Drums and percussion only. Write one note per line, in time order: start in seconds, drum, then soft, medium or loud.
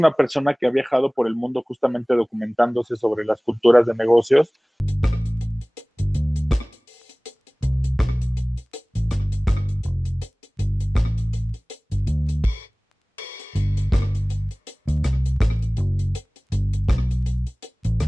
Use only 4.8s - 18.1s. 4.88 closed hi-hat medium
5.03 kick loud
5.03 cross-stick loud
5.03 closed hi-hat medium
5.25 closed hi-hat medium
5.41 closed hi-hat medium
5.61 closed hi-hat soft
5.77 closed hi-hat medium
5.99 closed hi-hat medium
6.14 closed hi-hat medium
6.36 closed hi-hat medium
6.51 kick loud
6.51 cross-stick loud
6.51 closed hi-hat loud
6.72 closed hi-hat soft
6.87 open hi-hat medium
7.09 closed hi-hat medium
7.26 closed hi-hat medium
7.47 closed hi-hat soft
7.63 closed hi-hat medium
7.84 closed hi-hat medium
7.99 kick loud
7.99 cross-stick loud
7.99 closed hi-hat medium
8.21 closed hi-hat medium
8.37 closed hi-hat medium
8.57 closed hi-hat soft
8.73 closed hi-hat medium
8.95 closed hi-hat medium
9.11 cross-stick medium
9.11 closed hi-hat medium
9.32 closed hi-hat medium
9.47 kick loud
9.47 cross-stick loud
9.47 closed hi-hat loud
9.69 closed hi-hat soft
9.83 closed hi-hat medium
10.05 closed hi-hat medium
10.22 closed hi-hat loud
10.43 closed hi-hat soft
10.59 closed hi-hat medium
10.80 closed hi-hat medium
10.95 kick loud
10.95 cross-stick loud
10.95 closed hi-hat medium
11.18 closed hi-hat medium
11.33 closed hi-hat medium
11.54 closed hi-hat soft
11.70 closed hi-hat medium
11.91 closed hi-hat medium
12.07 closed hi-hat medium
12.29 closed hi-hat medium
12.44 kick loud
12.44 crash medium
13.18 crash medium
13.39 closed hi-hat soft
13.56 closed hi-hat medium
13.77 closed hi-hat medium
13.92 kick loud
13.92 cross-stick loud
13.92 closed hi-hat medium
14.15 closed hi-hat medium
14.30 closed hi-hat medium
14.51 closed hi-hat soft
14.67 closed hi-hat medium
14.88 closed hi-hat medium
15.04 cross-stick medium
15.04 closed hi-hat medium
15.26 closed hi-hat medium
15.40 kick loud
15.40 cross-stick loud
15.40 closed hi-hat loud
15.62 closed hi-hat soft
15.77 closed hi-hat medium
15.99 closed hi-hat medium
16.15 closed hi-hat medium
16.36 closed hi-hat medium
16.52 closed hi-hat medium
16.73 closed hi-hat medium
16.89 kick loud
16.89 cross-stick loud
16.89 closed hi-hat medium
17.11 closed hi-hat medium
17.26 closed hi-hat medium
17.47 closed hi-hat soft
17.62 closed hi-hat medium
17.84 closed hi-hat medium
18.00 cross-stick medium
18.00 closed hi-hat medium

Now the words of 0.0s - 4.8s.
una persona que ha viajado por el mundo justamente documentándose sobre las culturas de negocios,